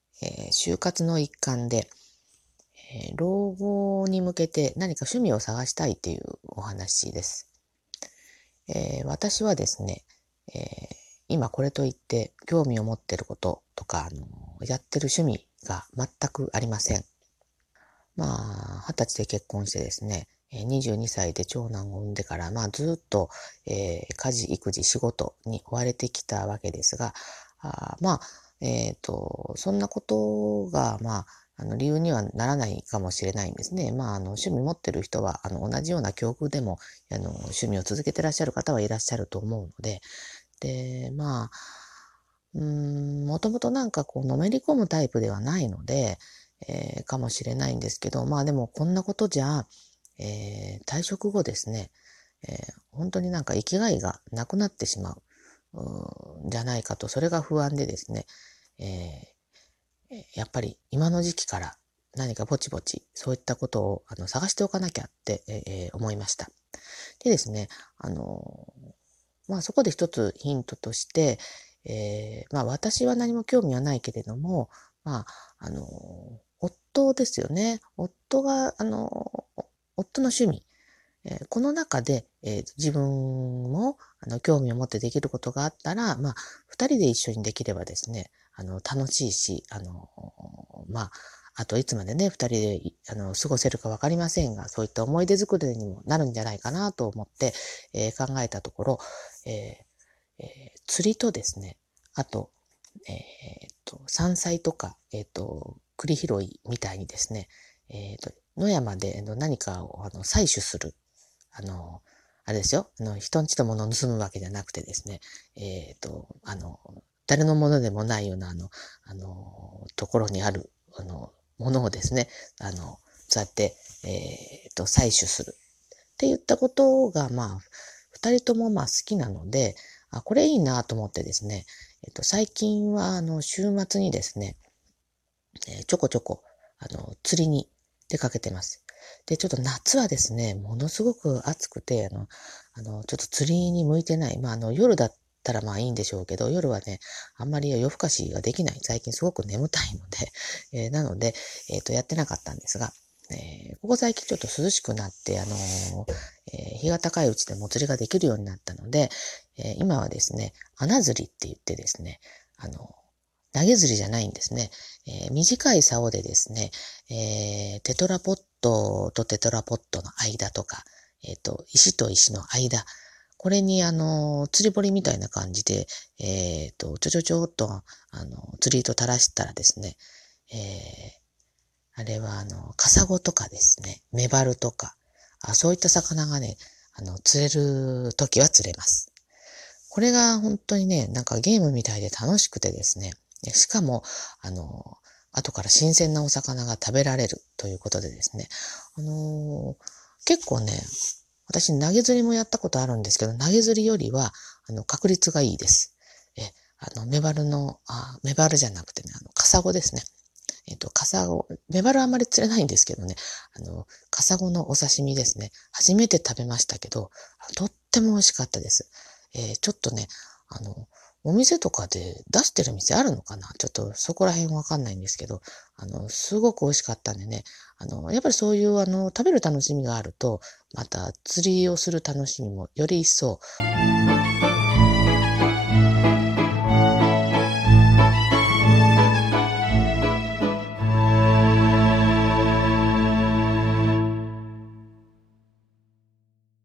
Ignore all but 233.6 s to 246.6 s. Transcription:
Already playing: A2 A3 F4 D5 F5
233.75 A1 A2 A5
234.08 F3 D4 A4
234.24 C#6
234.42 F3 D4 A4 D6
234.55 A2
234.60 G#3
234.64 E4
234.68 A1 D5
234.73 A2 B5
235.06 E3 D4 E4 G#4
235.23 G#5
235.39 E3 D4 E4 G#4 F#5
235.70 A1 A2 E5
236.03 E3 D4 E4 G#4
236.37 E3 D4 E4 G#4
236.50 A2
236.55 A3
236.59 E4
236.64 A1 C#5
236.68 A2 F#5
237.00 E3 C#4 E4 A4 E5
237.33 E3 C#4 E4 A4 G#5
237.65 A1 A2 A5
237.98 E3 C#4 E4 A4
238.14 B5
238.31 E3 C#4 E4 A4 C#6
238.45 A2
238.50 G#3
238.54 E4
238.59 D5
238.63 A1 A2 A5
238.97 G#3 D4 E4 B4
239.15 G#5
239.32 G#3 D4 E4 B4 F#5
239.65 A1 A2 E5
240.02 G#3 D4 E4 B4
240.41 G#3 D4 E4 B4
240.80 A1 A2 A3 E4 C#5 A5
240.87 A3
240.94 E4
241.01 C#5
241.08 E5

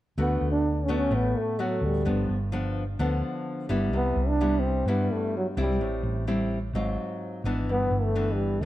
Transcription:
0.18 D2 D3 A3 B3 F#4
0.41 D2
0.52 D4
0.83 C#4
0.88 A3 B3 D4 F#4
0.97 C#4
1.11 A1 A2
1.15 B3
1.38 A3
1.59 F#3 A3 B3 F#4
1.82 D2
1.86 G3
2.05 G1 G2 F3 B3 D4
2.29 G1
2.52 F3 B3 D4
2.99 D2 D3 F3 B3 D4
3.69 G1 G3 B3 E4
3.93 C2 C3
3.97 B3
4.16 C2
4.28 D4
4.41 G3 B3 E4
4.59 C4
4.86 G2 G3 B3 E4
5.12 A3
5.37 F#3
5.57 C2 G3 C4 E4
5.61 G3
5.80 A1 A2
6.03 A1
6.27 G3 C4 E4
6.73 G#1 G#2 F#3 C4 F4
7.44 G#1 E3 B3 D4
7.67 G1 G2
7.72 B3
7.91 G1
8.03 A3
8.15 E3 B3 D4
8.33 G3
8.61 D2

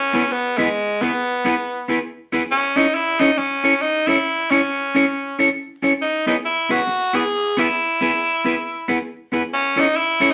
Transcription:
Already playing: C#4
0.13 B3 E4 G#4 B4
0.32 B3
0.57 G#3 B3 E4 G#4 B4
1.01 B3 E4 G#4 B4
1.45 B3 E4 G#4 B4
1.88 B3 E4 G#4 B4
2.32 B3 E4 G#4 B4
2.51 C#4
2.76 C#4 D#4 E4 A4 C#5
2.94 E4
3.20 C#4 D#4 E4 A4 C#5
3.37 C#4, muted clean electric guitar stroke
3.64 C#4 E4 A4 C#5
3.82 D#4
4.07 C#4 E4 A4 C#5
4.50 C#4 E4 A4 C#5
4.95 C#4 E4 A4 C#5
5.39 C#4 E4 A4 C#5
5.82 C#4 E4 A4 C#5
6.02 D#4
6.26 B3 D#4 E4 G#4 B4
6.45 E4
6.69 B3 E4 F#4 G#4 B4
6.87 muted clean electric guitar stroke
7.13 B3 E4 G#4 B4
7.57 B3 E4 G#4 B4
8.01 B3 E4 G#4 B4
8.44 B3 E4 G#4 B4
8.88 B3 E4 G#4 B4
9.32 B3 E4 G#4 B4
9.53 C#4
9.76 C#4 E4 A4 C#5
9.80 D#4
9.97 E4
10.20 C#4 E4 A4 C#5

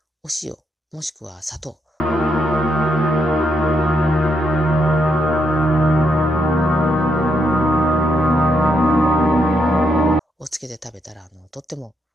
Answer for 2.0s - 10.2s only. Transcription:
Already playing: D#2 D#3 A#3 F4 F#4
4.70 B2
5.64 F#3
6.29 B3
8.12 D4

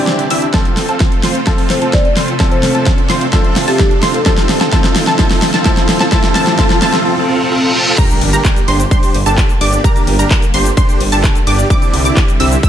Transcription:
Already playing: D3 E3 G3 C4 D4 E4 G4 D5 D6, riser
0.07 snare, closed hi-hat
0.19 closed hi-hat
0.30 C4 D4 E4 G4 E5 E6, open hi-hat
0.42 closed hi-hat
0.53 C3 F3 A3 C4 F4 A4 A5, kick, snare, closed hi-hat
0.65 closed hi-hat
0.77 snare, open hi-hat
0.89 C4 F4 A4 A5, closed hi-hat
1.00 kick, snare, closed hi-hat
1.12 closed hi-hat
1.23 C4 F4 C5 C6, snare, open hi-hat
1.35 closed hi-hat
1.46 F3 A3 C4 F4 A4 A5, kick, snare, closed hi-hat
1.58 open hi-hat
1.70 C5, snare, open hi-hat
1.82 C4 F4 A4 A5, closed hi-hat
1.93 D5, kick, snare, closed hi-hat
2.05 D5, closed hi-hat
2.17 C4 F4 C5 C6, snare, open hi-hat
2.28 closed hi-hat
2.39 F3 A3 C4 F4 A4 E5 A5, kick, snare, closed hi-hat
2.52 C5, closed hi-hat
2.63 snare, open hi-hat
2.75 C4 F4 A4 A5, closed hi-hat
2.86 kick, snare, closed hi-hat
2.98 closed hi-hat
3.10 C4 F4 C5 C6, snare, open hi-hat
3.21 closed hi-hat
3.32 F3 A3 C4 F4 A4 A5, kick, snare, closed hi-hat
3.45 closed hi-hat
3.56 snare, open hi-hat
3.68 C4 F4 G4 A4 A5, open hi-hat
3.79 G4, kick, snare, closed hi-hat
3.91 closed hi-hat
4.02 C4 F4 C5 C6, snare, open hi-hat
4.14 A4, closed hi-hat
4.25 D3 F3 A3 C4 F4 A4 A5, kick, snare, closed hi-hat
4.38 snare, closed hi-hat
4.49 snare, open hi-hat
4.61 C4 F4 A4 A5, snare, closed hi-hat
4.71 F3 A3 C4 F4 A4 A5, kick, snare, closed hi-hat
4.84 snare, closed hi-hat
4.96 snare, open hi-hat
5.07 C4 F4 A4 A5, snare, closed hi-hat
5.18 F3 A3 C4 F4 A4 A5, kick, snare, closed hi-hat
5.31 snare, open hi-hat
5.42 snare, open hi-hat
5.54 C4 F4 A4 A5, snare, closed hi-hat
5.64 F3 A3 C4 A4 A5, kick, snare, closed hi-hat
5.77 snare, closed hi-hat
5.89 snare, open hi-hat
6.00 C4 F4 A4 A5, snare, closed hi-hat
6.11 F3 A3 C4 G4 A4 A5, kick, snare, closed hi-hat
6.24 snare, closed hi-hat
6.34 F3 A3 C4 F4 A4 A5, snare, open hi-hat
6.47 snare, closed hi-hat
6.57 F3 A3 C4 F4 A4 A5, kick, snare, closed hi-hat
6.70 snare, closed hi-hat
6.81 F3 A3 C4 F4 A4 A5, snare, open hi-hat
6.94 snare, closed hi-hat
7.05 C4 F4 A4, reverse cymbal
7.28 C4 F4 A4
7.51 C4 F4 A4
7.75 C4 F4 A4
7.98 D3 G3 A#3 D4 G4 A#4 A#5, kick, closed hi-hat, crash, impact, cabasa
8.10 closed hi-hat, cabasa
8.21 G1, open hi-hat
8.33 D4 G4 A#4 A#5, closed hi-hat, cabasa
8.45 kick, clap, closed hi-hat, cabasa
8.56 closed hi-hat, cabasa
8.68 G1 D4 G4 C5 C6, open hi-hat
8.80 closed hi-hat, cabasa
8.91 D4 G4 C5 C6, kick, closed hi-hat, cabasa
9.03 open hi-hat, cabasa
9.14 G1, open hi-hat
9.26 G1 D4 G4 A4 A5, closed hi-hat, cabasa
9.38 kick, clap, closed hi-hat, cabasa
9.49 closed hi-hat, cabasa
9.61 G1 D4 G4 D5 D6, open hi-hat
9.73 closed hi-hat, cabasa
9.84 D4 G4 A#4 A#5, kick, closed hi-hat, cabasa
9.96 closed hi-hat, cabasa
10.07 G1, open hi-hat
10.19 D4 G4 A#4 A#5, closed hi-hat, cabasa
10.31 kick, clap, closed hi-hat, cabasa
10.42 closed hi-hat, cabasa
10.54 G1 D4 G4 C5 C6, open hi-hat
10.66 closed hi-hat, cabasa
10.77 D4 G4 C5 C6, kick, closed hi-hat, cabasa
10.89 closed hi-hat, cabasa
11.00 G1, open hi-hat
11.12 G1 D4 G4 A4 A5, open hi-hat, cabasa
11.24 kick, clap, closed hi-hat, cabasa
11.35 closed hi-hat, cabasa
11.47 G1 D4 G4 D5 D6, open hi-hat
11.59 closed hi-hat, cabasa
11.70 C4 D4 E4 G4 D5 D6, kick, closed hi-hat, cabasa
11.82 closed hi-hat, cabasa
11.94 C2, open hi-hat
12.05 C4 D4 E4 G4 D5 D6, closed hi-hat, cabasa
12.17 kick, clap, closed hi-hat, cabasa
12.28 closed hi-hat, cabasa
12.40 C2 C4 D4 E4 G4 E5 E6, open hi-hat
12.52 closed hi-hat, cabasa
12.63 C4 D4 E4 G4 E5 E6, kick, closed hi-hat, cabasa

